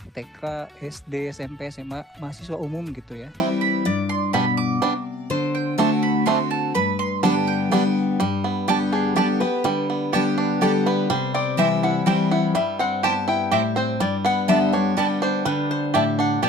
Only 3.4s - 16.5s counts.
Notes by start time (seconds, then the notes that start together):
Already playing: E3 G3 C4 E4 E5 G5
3.61 B5
3.85 G2 D5
4.09 C6
4.33 B2 G3 B3 D4 B5
4.57 D6
4.82 C3 G3 B3 D4
5.30 D3 C5
5.55 G5
5.78 D3 A3 C4 D4 F#4 A5
6.03 B5
6.26 D3 A3 C4 D4 F#4 C6
6.51 A5
6.75 G2 B4 B5
6.99 C6
7.23 D3 G3 B3 D4 G4 A5
7.47 G5
7.71 D3 G3 B3 D4 G4
8.20 G2 G3
8.44 B3
8.68 D3 G3 B3 G4 D5 A5
8.92 D4 G#4
9.16 D3 G3 B3 G4 A4 D5 A5
9.40 B3 G4 B4
9.64 D3 G3
9.90 B3
10.13 D3 G3 B3 G4 D5 A5
10.38 D4
10.61 D3 G3 B3 G4 A4 D5 A5
10.86 B3 B4
11.10 C3 G3 C5
11.34 C4 D5
11.57 E3 G3 C4 E4 C5 E5 G5
11.83 E4 F#5
12.06 E3 G3 C4 E4 C5 G5
12.31 E4 F#5
12.55 G2 G3 E5
12.79 C4 F#5
13.03 B3 C4 E4 G4 C5 G5 A5
13.28 E4 G5
13.51 A2 C4 E4 G4 C5 E5 G5
13.76 C4 C5
14.00 G2 G3 D5
14.25 B3 F#5
14.48 D3 G3 B3 G4 D5 E5 A5
14.73 B3 D4 G4 C#5
14.97 D3 G3 B3 G4 D5 A5
15.22 D4 C5
15.45 D3 G3 B4
15.71 C5
15.94 A2 B3 G4 D5 E5 A5
16.19 D4 F#5
16.43 B2 B3 G4 D5 G5 A5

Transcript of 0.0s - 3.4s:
TK SD SMP SMA mahasiswa umum gitu ya.